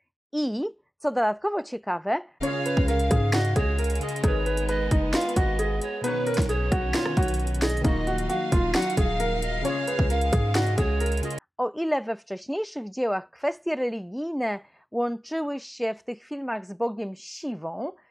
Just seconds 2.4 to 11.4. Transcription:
Already playing: F5
2.40 C#3 G#3 C#4 C#5, closed hi-hat
2.44 F4 G#4
2.66 B4, closed hi-hat
2.77 C#2, kick
2.88 A#4 F5, closed hi-hat
3.00 closed hi-hat
3.11 G#2 G#4, kick, closed hi-hat
3.33 F#4 D#5, snare, closed hi-hat
3.45 closed hi-hat
3.56 C#2 G#4 C#5, kick, closed hi-hat
3.78 A#4, closed hi-hat
3.84 closed hi-hat
3.90 closed hi-hat
3.95 closed hi-hat
4.00 C#3 C#4 F4 G#4 D#5, closed hi-hat
4.09 closed hi-hat
4.16 closed hi-hat
4.21 G#1 G#3 B3 D#4 G#4 C#5, kick, closed hi-hat
4.26 A#4 B4
4.46 B4, closed hi-hat
4.57 closed hi-hat
4.69 B4 D#5, closed hi-hat
4.91 F#1 D#4, kick, closed hi-hat
5.14 F4 F5, snare, closed hi-hat
5.21 closed hi-hat
5.29 closed hi-hat
5.36 G#1 F#4 D#5, kick, closed hi-hat
5.59 G#4, closed hi-hat
5.81 C#5, closed hi-hat
6.01 B2 D#3 B3 C#4 B4, closed hi-hat
6.06 D#4 C#5
6.27 A#4, closed hi-hat
6.34 B1, kick, snare, closed hi-hat
6.42 closed hi-hat
6.49 G#4 C#5, closed hi-hat
6.72 B1 F#4, kick, cross-stick, closed hi-hat
6.94 F4, snare, closed hi-hat
7.05 cross-stick
7.17 B1 F#4, kick, closed hi-hat
7.23 closed hi-hat
7.28 closed hi-hat
7.34 closed hi-hat
7.39 closed hi-hat
7.47 closed hi-hat
7.54 closed hi-hat
7.62 G#4 D#5, snare, closed hi-hat, open hi-hat
7.69 closed hi-hat
7.77 closed hi-hat
7.82 D#1 D#3 F#3 A#3 D#4 D#5 F5, kick, closed hi-hat
7.86 F4 F#4
8.07 F#4, closed hi-hat
8.18 closed hi-hat
8.30 F#4 F5, closed hi-hat
8.52 D#1 F4, kick, closed hi-hat
8.75 F#4 F#5, snare, closed hi-hat
8.82 closed hi-hat
8.90 closed hi-hat
8.97 D#1 G#4 F5, kick, closed hi-hat
9.20 A#4, closed hi-hat
9.42 D#5, closed hi-hat
9.62 C#3 G#3 C#4 C#5, closed hi-hat
9.66 F4 G#4
9.88 B4, closed hi-hat
9.99 C#2, kick
10.10 A#4 F5, closed hi-hat
10.21 closed hi-hat
10.32 G#2 G#4, kick, closed hi-hat
10.55 F#4 D#5, snare, closed hi-hat
10.67 closed hi-hat
10.78 C#2 G#4 C#5, kick, closed hi-hat
11.00 A#4, closed hi-hat
11.06 closed hi-hat
11.12 closed hi-hat
11.17 closed hi-hat
11.22 C#3 C#4 F4 G#4 D#5, closed hi-hat
11.30 closed hi-hat

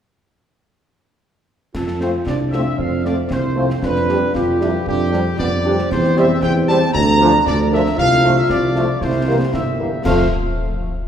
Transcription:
1.75 F2 F4 A4, concert bass drum, snare, crash
1.87 snare
2.00 A3 C4 F4 C5, snare
2.26 C2 D4 D5, concert bass drum, snare
2.51 A3 C4 F4 E5, snare
2.78 F2 C4 F5, concert bass drum
3.04 A3 C4 F4 D5, snare
3.30 C2 C5, concert bass drum, snare
3.55 A3 C4 F4
3.70 snare
3.82 F2 D4 B4, concert bass drum, snare
3.96 snare
4.07 G3 D4 G4, snare
4.34 F2 F4 G4, concert bass drum, snare
4.59 G3 D4 E4 G4, snare
4.86 F2 D4 G4, concert bass drum
5.11 G3 C4 D4 G4, snare
5.38 F2 B3 D5, concert bass drum, snare
5.65 G3 C4 D4 G4
5.78 snare
5.89 E2 C5, concert bass drum, snare, crash
6.04 snare
6.16 G3 C4 G4 E5, snare
6.41 E2 G5, concert bass drum, snare
6.68 G3 C4 G4 A5, snare
6.93 D2 D4 A#5, concert bass drum
7.20 F3 D4 F4 A#4, snare
7.45 D2 D5, concert bass drum, snare
7.71 F3 D4 F4 A#4 E5
7.86 snare
7.98 C2 F4 F5, concert bass drum, snare
8.11 snare
8.24 F3 A3 F4 A4, snare
8.38 E5
8.50 C2 D5, concert bass drum, snare
8.75 F3 A3 F4 A4, snare
9.01 C2 E4 C5, concert bass drum, snare
9.27 E3 G3 A#3 E4 G4 A#4
9.53 G1 E4 E5, concert bass drum, snare
9.79 E3 G3 A#3 E4 A#4
10.05 F2 F3 A3 F4 C5 F5, concert bass drum, snare, crash

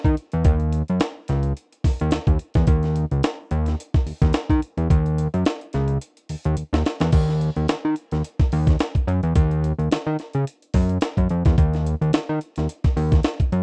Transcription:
0.04 D#3, kick, closed hi-hat
0.17 closed hi-hat
0.32 E2, closed hi-hat
0.44 D#2, kick, closed hi-hat
0.60 closed hi-hat
0.72 closed hi-hat
0.88 F#2, closed hi-hat
1.00 snare, closed hi-hat
1.28 C#2, snare, closed hi-hat
1.43 closed hi-hat
1.57 closed hi-hat
1.72 closed hi-hat
1.84 D#2, kick, snare, open hi-hat
2.00 D#2, closed hi-hat
2.11 D#2, snare, closed hi-hat
2.27 D#2, kick, closed hi-hat
2.39 closed hi-hat
2.54 E2, kick, snare, closed hi-hat
2.67 D#2, kick, closed hi-hat
2.83 snare, closed hi-hat
2.96 closed hi-hat
3.11 C#2, closed hi-hat
3.23 snare, closed hi-hat
3.51 D#2, closed hi-hat
3.66 snare, closed hi-hat
3.80 closed hi-hat
3.94 kick, snare, closed hi-hat
4.06 D#2, open hi-hat
4.22 D#2, kick, snare, closed hi-hat
4.33 snare, closed hi-hat
4.50 D#3, kick, closed hi-hat
4.62 closed hi-hat
4.77 E2, closed hi-hat
4.90 D#2, kick, closed hi-hat
5.06 closed hi-hat
5.18 closed hi-hat
5.34 F#2, closed hi-hat
5.45 snare, closed hi-hat
5.61 closed hi-hat
5.73 C#2, snare, closed hi-hat
5.88 closed hi-hat
6.01 closed hi-hat
6.17 closed hi-hat
6.29 D#2, open hi-hat
6.44 D#2, closed hi-hat
6.57 D#2, closed hi-hat
6.73 D#2, snare, closed hi-hat
6.86 snare, closed hi-hat
7.00 E2, snare, closed hi-hat
7.12 D#2, kick, closed hi-hat, crash
7.28 snare, closed hi-hat
7.41 closed hi-hat
7.56 D#2, closed hi-hat
7.68 D#3, snare, closed hi-hat
7.85 D#3
7.96 closed hi-hat
8.11 D#2, snare, closed hi-hat
8.24 closed hi-hat
8.39 kick, snare, closed hi-hat
8.52 D#2, open hi-hat
8.67 kick, snare, closed hi-hat
8.79 snare, closed hi-hat
8.95 kick, closed hi-hat
9.07 F#2, closed hi-hat
9.23 E2, closed hi-hat
9.35 D#2, kick, closed hi-hat
9.51 closed hi-hat
9.64 closed hi-hat
9.78 D#2, closed hi-hat
9.91 D#3, snare, closed hi-hat
10.06 D#3
10.19 snare, closed hi-hat
10.33 C#3, closed hi-hat
10.47 closed hi-hat
10.62 closed hi-hat
10.74 F#2, kick, snare, open hi-hat
10.89 closed hi-hat
11.01 snare, closed hi-hat
11.17 F#2, kick, closed hi-hat
11.29 F2, closed hi-hat
11.45 E2, kick, snare, closed hi-hat
11.58 D#2, kick, closed hi-hat
11.73 snare, closed hi-hat
11.86 closed hi-hat
12.01 D#2, closed hi-hat
12.13 D#3, snare, closed hi-hat
12.29 D#3
12.41 closed hi-hat
12.56 D#2, snare, closed hi-hat
12.69 closed hi-hat
12.84 kick, snare, closed hi-hat
12.97 D#2, open hi-hat
13.12 kick, snare, closed hi-hat
13.23 snare, closed hi-hat
13.40 kick, closed hi-hat
13.52 F#2, closed hi-hat

